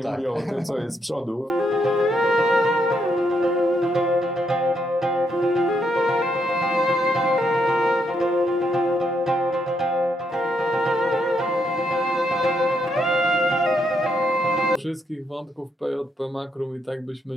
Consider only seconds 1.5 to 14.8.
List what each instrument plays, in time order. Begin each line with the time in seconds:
Already playing: lute F3 C4, horsehead fiddle F4
1.59 horsehead fiddle G#4
1.71 lute F3 C4
1.84 lute F3 C4
2.00 horsehead fiddle A#4
2.10 lute F3 C4
2.23 lute F3 C4
2.38 lute F3 C4
2.64 lute F3 C4
2.90 lute F3 C4, horsehead fiddle F4
3.17 lute F3 C4
3.30 lute F3 C4
3.42 lute F3 C4
3.82 lute F3 C4
3.95 lute F3 C4
4.21 lute F3 C4
4.36 lute F3 C4
4.48 lute F3 C4
4.75 lute F3 C4
5.02 lute F3 C4
5.29 lute F3 C4, horsehead fiddle F4
5.42 lute F3 C4
5.55 lute F3 C4
5.69 horsehead fiddle G#4
5.82 horsehead fiddle A#4
5.94 lute F3 C4
6.08 lute F3 C4
6.22 horsehead fiddle C5
6.34 lute F3 C4
6.48 lute F3 C4
6.61 lute F3 C4
6.88 lute F3 C4
7.15 lute F3 C4
7.38 lute F3 C4, horsehead fiddle A#4
7.54 lute F3 C4
7.67 lute F3 C4
8.08 lute F3 C4
8.19 lute F3 C4, horsehead fiddle F4
8.47 lute F3 C4
8.60 lute F3 C4
8.73 lute F3 C4
9.00 lute F3 C4
9.26 lute F3 C4
9.53 lute F3 C4
9.66 lute F3 C4
9.79 lute F3 C4
10.19 lute F3 C4
10.32 lute F3 C4, horsehead fiddle A#4
10.58 lute F3 C4
10.72 lute F3 C4
10.85 lute F3 C4
11.11 lute F3 C4
11.38 lute F3 C4, horsehead fiddle C5
11.64 lute F3 C4
11.77 lute F3 C4
11.91 lute F3 C4
12.30 lute F3 C4
12.43 lute F3 C4
12.70 lute F3 C4
12.83 lute F3 C4
12.87 horsehead fiddle F5
12.96 lute F3 C4
13.24 lute F3 C4
13.50 lute F3 C4
13.66 horsehead fiddle D#5
13.77 lute F3 C4
13.90 lute F3 C4
14.02 lute F3 C4, horsehead fiddle C5
14.44 lute F3 C4
14.56 lute F3 C4